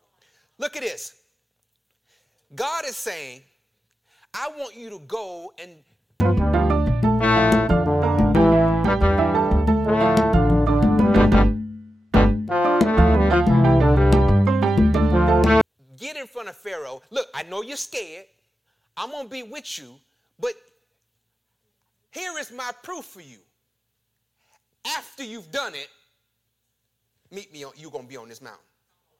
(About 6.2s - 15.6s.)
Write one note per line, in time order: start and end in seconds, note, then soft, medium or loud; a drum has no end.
6.20 6.31 G2 medium
6.20 6.30 F3 medium
6.20 6.48 B3 medium
6.20 6.30 F4 medium
6.20 6.48 B4 medium
6.20 6.48 B5 medium
6.20 high conga medium
6.37 6.83 D2 medium
6.37 6.74 G2 medium
6.37 6.74 G3 medium
6.37 high conga soft
6.53 6.67 F3 medium
6.53 6.67 F4 medium
6.53 6.67 F5 medium
6.53 high conga soft
6.70 6.97 D4 medium
6.70 6.97 D5 medium
6.70 6.97 D6 medium
6.70 high conga soft
6.86 7.64 A#1 medium
6.86 high conga soft
7.03 7.30 A3 medium
7.03 7.30 A4 medium
7.03 7.31 A5 medium
7.03 high conga medium
7.19 7.66 A2 medium
7.19 7.66 A3 loud
7.19 high conga soft
7.36 7.50 F3 medium
7.36 7.50 F4 medium
7.36 7.50 F5 medium
7.36 high conga soft
7.52 7.66 A3 medium
7.52 7.66 A4 medium
7.52 7.66 A5 medium
7.52 high conga medium
7.69 8.15 F2 medium
7.69 7.84 D3 medium
7.69 7.85 D4 medium
7.69 7.96 F4 medium
7.69 7.97 F5 medium
7.69 7.97 F6 medium
7.69 high conga soft
7.69 low conga medium
7.86 8.32 D3 medium
7.86 8.32 D4 medium
7.86 high conga soft
8.02 8.29 A#3 medium
8.02 8.30 A#4 medium
8.02 8.30 A#5 medium
8.02 high conga soft
8.19 8.96 A1 medium
8.19 high conga medium
8.35 8.81 E3 loud
8.35 8.49 G3 medium
8.35 8.81 E4 medium
8.35 8.49 G4 medium
8.35 8.49 G5 medium
8.35 high conga medium
8.52 8.79 E3 medium
8.52 8.79 E4 medium
8.52 8.79 E5 medium
8.52 high conga soft
8.68 high conga soft
8.84 8.94 G2 medium
8.84 9.12 G3 medium
8.84 8.93 G3 medium
8.84 9.12 G4 medium
8.84 9.12 G5 medium
8.84 high conga medium
9.01 9.47 E2 medium
9.01 9.64 G2 medium
9.01 9.63 G3 loud
9.01 high conga soft
9.18 9.31 E3 medium
9.18 9.31 E4 medium
9.18 9.32 E5 medium
9.18 high conga soft
9.34 9.61 A3 medium
9.34 9.62 A4 medium
9.34 9.62 A5 medium
9.34 high conga soft
9.51 10.28 D2 medium
9.51 high conga soft
9.67 9.95 A3 medium
9.67 9.95 A4 medium
9.67 9.95 A5 medium
9.67 high conga medium
9.84 10.31 A2 medium
9.84 10.31 A3 loud
9.84 high conga soft
10.01 10.14 F3 medium
10.01 10.14 F4 medium
10.01 10.14 F5 medium
10.01 high conga soft
10.17 10.31 A3 medium
10.17 10.31 A4 medium
10.17 10.31 A5 medium
10.17 high conga medium
10.33 10.79 A1 medium
10.33 10.65 D3 medium
10.33 10.65 D4 medium
10.33 10.60 F4 medium
10.33 10.61 F5 medium
10.33 10.61 F6 medium
10.33 high conga soft
10.33 low conga medium
10.50 high conga soft
10.50 low conga medium
10.66 10.98 D3 medium
10.66 10.94 D4 medium
10.66 10.98 D4 medium
10.66 10.94 D5 medium
10.66 10.94 D6 medium
10.66 high conga soft
10.82 11.13 G1 medium
10.82 high conga medium
10.99 11.17 G2 medium
10.99 11.15 G3 medium
10.99 11.13 B3 medium
10.99 11.13 B4 medium
10.99 11.13 B5 medium
10.99 high conga medium
11.14 11.28 G1 medium
11.14 11.24 B2 medium
11.14 11.24 D3 medium
11.14 11.24 G3 medium
11.14 11.25 D4 medium
11.14 11.25 G4 medium
11.14 11.26 B4 medium
11.14 high conga medium
11.32 11.45 G1 medium
11.32 11.41 B2 medium
11.32 11.41 D3 medium
11.32 11.41 G3 medium
11.32 11.42 D4 medium
11.32 11.43 G4 medium
11.32 11.43 B4 loud
11.32 high conga medium
12.14 12.27 G1 medium
12.14 12.23 B2 medium
12.14 12.23 D3 medium
12.14 12.23 G3 medium
12.14 12.25 D4 medium
12.14 12.25 G4 medium
12.14 12.25 B4 medium
12.14 high conga loud
12.48 12.80 F3 loud
12.48 12.79 F4 medium
12.48 high conga soft
12.64 12.91 D4 medium
12.64 12.92 D5 medium
12.64 12.92 D6 medium
12.64 high conga soft
12.81 13.15 A2 medium
12.81 13.15 A3 loud
12.81 high conga medium
12.97 13.43 D2 medium
12.97 13.10 F3 medium
12.97 13.11 F4 medium
12.97 13.11 F5 medium
12.97 high conga soft
12.97 low conga medium
13.13 13.31 G2 medium
13.13 13.32 G3 loud
13.13 13.27 B3 medium
13.13 13.27 B4 medium
13.13 13.27 B5 medium
13.13 high conga soft
13.30 13.57 F3 medium
13.30 13.39 F3 medium
13.30 13.57 F4 medium
13.30 13.39 F4 medium
13.30 13.57 F5 medium
13.30 high conga soft
13.47 14.23 C2 medium
13.47 13.78 E3 medium
13.47 13.78 E4 medium
13.47 high conga medium
13.64 13.77 G3 medium
13.64 13.77 G4 medium
13.64 13.77 G5 medium
13.80 14.07 D3 medium
13.80 13.96 D3 medium
13.80 14.07 D4 medium
13.80 13.96 D4 medium
13.80 14.07 D5 medium
13.80 high conga soft
13.96 14.42 G2 medium
13.96 14.42 G3 medium
13.96 high conga soft
14.12 14.40 G3 medium
14.12 14.40 G4 medium
14.12 14.40 G5 medium
14.12 high conga loud
14.28 14.74 G2 medium
14.28 high conga soft
14.45 14.60 C4 medium
14.45 14.60 C5 medium
14.45 14.60 C6 medium
14.45 high conga soft
14.62 14.89 G3 medium
14.62 14.89 G4 medium
14.62 14.89 G5 medium
14.62 high conga soft
14.78 15.55 D2 medium
14.78 high conga medium
14.94 15.21 D3 medium
14.94 15.21 D4 medium
14.94 15.22 D5 medium
14.94 high conga medium
15.10 15.42 F3 loud
15.10 15.42 F4 medium
15.10 high conga soft
15.27 15.54 A3 medium
15.27 15.55 A4 medium
15.27 15.55 A5 medium
15.27 high conga soft
15.44 15.61 A2 medium
15.44 15.61 A3 loud
15.44 high conga loud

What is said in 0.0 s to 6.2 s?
Look at this. God is saying, I want you to go and